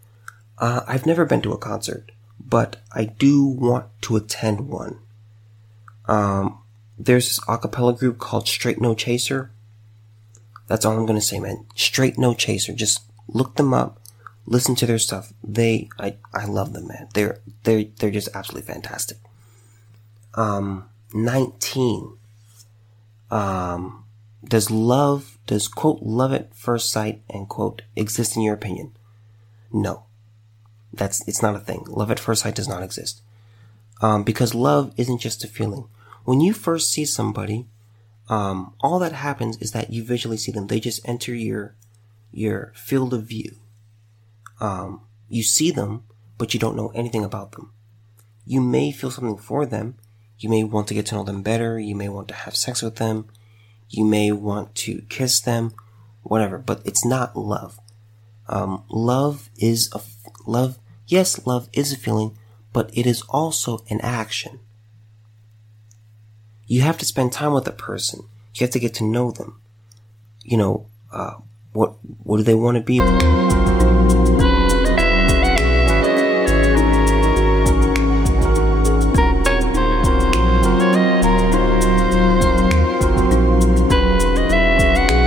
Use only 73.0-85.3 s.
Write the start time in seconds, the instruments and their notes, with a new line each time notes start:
Already playing: sub bass D#1, tine electric piano F#3 C4 F4 F#4 A#4 C5, ambient pad F#3 F5 C6, soprano saxophone C5
73.07 cabasa
73.20 sub bass D#2, kalimba C4, finger snap, cabasa
73.48 sub bass F#1, tine electric piano C4 F4 F#4 A#4, kick, cabasa
73.65 tine electric piano C4 F4 F#4 C5, kick, cabasa
73.80 sub bass A#1, kalimba D#4, cabasa
74.10 cabasa
74.26 cabasa
74.36 sub bass E1, tine electric piano C#4 F#4, kalimba C#4, kick
74.40 ambient pad E4 G#4 C#6, tine electric piano G#4, soprano saxophone B4, cabasa
74.69 cabasa
74.85 soprano saxophone D#5, cabasa
74.98 sub bass E1, kalimba E4, soprano saxophone E5, cabasa
75.27 tine electric piano C#4 F#4 G#4 B4, kick, cabasa
75.43 soprano saxophone F#5, cabasa
75.56 sub bass B1, kalimba G#4, soprano saxophone E5, finger snap, cabasa
75.87 sub bass G#1, tine electric piano C#4 F#4 G#4 B4, cabasa
76.02 tine electric piano C#4 F#4 G#4 C#5, soprano saxophone D#5, cabasa
76.17 kalimba C#4, cabasa
76.46 sub bass G#1, soprano saxophone C#5, cabasa
76.63 cabasa
76.74 tine electric piano C#4 D#4, kalimba D#4, soprano saxophone A#4, ambient pad A#4 F#5, cabasa
76.78 tine electric piano F#4
76.93 cabasa
77.07 cabasa
77.23 cabasa
77.36 sub bass G#1, kalimba F#4, cabasa
77.65 tine electric piano C#4 D#4 F#4 A#4, kick, cabasa
77.82 cabasa
77.95 sub bass G#1, kalimba C#4, finger snap, cabasa
78.25 kick, cabasa
78.38 tine electric piano C#4 D#4, kick
78.42 tine electric piano F#4 A#4, cabasa
78.55 kalimba D#4, cabasa
78.85 kalimba G#4, cabasa
79.01 cabasa
79.11 sub bass D#1, ambient pad F#3 F5 C6, tine electric piano C4 F4, kalimba C4, kick
79.15 tine electric piano F#4 A#4, soprano saxophone A#4, cabasa
79.45 soprano saxophone C#5, cabasa
79.61 cabasa
79.74 sub bass D#1, kalimba D#4, soprano saxophone C5, cabasa
80.02 tine electric piano C4 F4 F#4 A#4, soprano saxophone C5, kick, cabasa
80.20 cabasa
80.33 sub bass A#1, kalimba F4, finger snap, cabasa
80.62 sub bass F#1, tine electric piano C4 F4 F#4 A#4, cabasa
80.79 tine electric piano C4 F4 F#4 C5, soprano saxophone C#5, cabasa
80.93 kalimba C4, soprano saxophone D#5, cabasa
81.22 sub bass D#1, soprano saxophone A#4, cabasa
81.38 cabasa
81.49 tine electric piano C4 F4, kalimba D#4, cabasa
81.53 tine electric piano F#4 A#4, soprano saxophone C5
81.81 cabasa
81.98 cabasa
82.12 sub bass D#1, kalimba F4, cabasa
82.40 tine electric piano F#3 C4 F4 A#4, kick, cabasa
82.58 cabasa
82.71 sub bass D#2, kalimba C4, finger snap, cabasa
82.99 sub bass F#1, tine electric piano C4 F4 F#4 A#4, kick, cabasa
83.15 tine electric piano C4 F4 F#4 C5, kick, cabasa
83.30 sub bass A#1, kalimba D#4, cabasa
83.61 cabasa
83.77 cabasa
83.86 tine electric piano C#4 F#4, ambient pad G#4 C#6
83.90 sub bass E1, kalimba C#4, tine electric piano G#4, soprano saxophone B4, ambient pad E5, kick, cabasa
84.20 cabasa
84.36 soprano saxophone D#5, cabasa
84.49 sub bass E1, kalimba E4, soprano saxophone E5, cabasa
84.77 tine electric piano C#4 F#4 G#4 B4, kick, cabasa
84.95 soprano saxophone F#5, cabasa
85.09 sub bass B1, kalimba G#4, finger snap, cabasa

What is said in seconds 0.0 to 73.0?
Uh, I've never been to a concert, but I do want to attend one. Um, there's this acapella group called Straight No Chaser. That's all I'm gonna say, man. Straight No Chaser. Just look them up, listen to their stuff. They, I, I love them, man. They're, they're, they're just absolutely fantastic. Um, 19. Um, does love, does quote, love at first sight and quote, exist in your opinion? No. That's, it's not a thing. Love at first sight does not exist. Um, because love isn't just a feeling. When you first see somebody, um, all that happens is that you visually see them. They just enter your, your field of view. Um, you see them, but you don't know anything about them. You may feel something for them. You may want to get to know them better. You may want to have sex with them. You may want to kiss them, whatever, but it's not love. Um, love is a, love, yes, love is a feeling, but it is also an action. You have to spend time with a person. You have to get to know them. You know, uh, what what do they want to be?